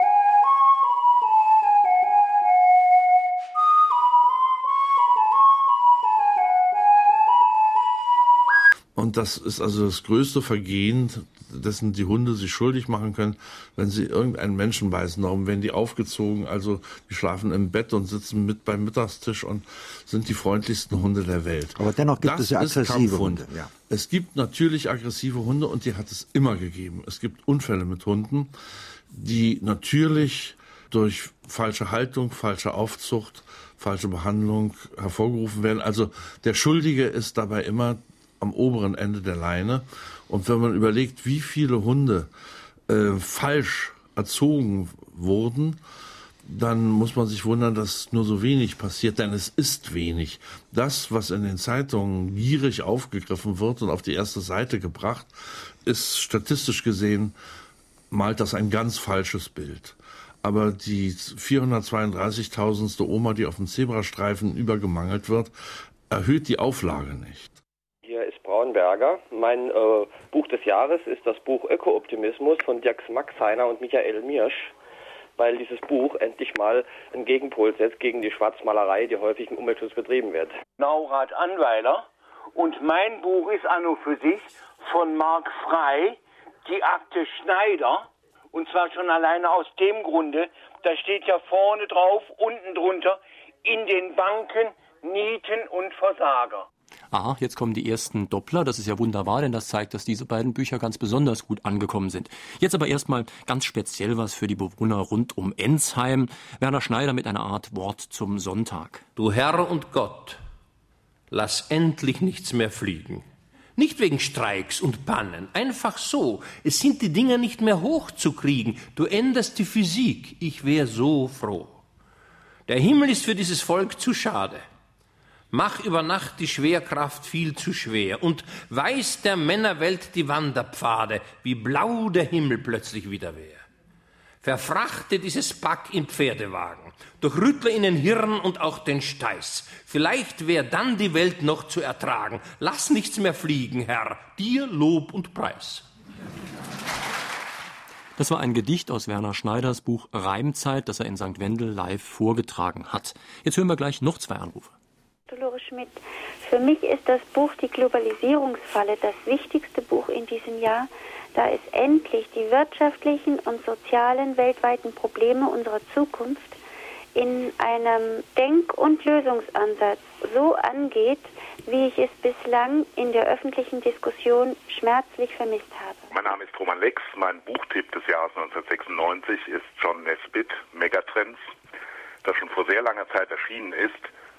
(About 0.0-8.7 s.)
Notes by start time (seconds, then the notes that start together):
0.03 G#5
0.44 C#6
0.84 B5
1.23 A5
1.63 G#5
1.85 F#5
2.04 G#5
2.43 F#5
3.56 D#6
3.91 B5
4.30 C6
4.65 C#6
4.98 B5
5.17 A5
5.32 C#6
5.68 B5
6.04 A5
6.19 G#5
6.38 F#5
6.73 G#5
7.10 A5
7.28 B5
7.42 A5
7.76 B5
8.49 G#6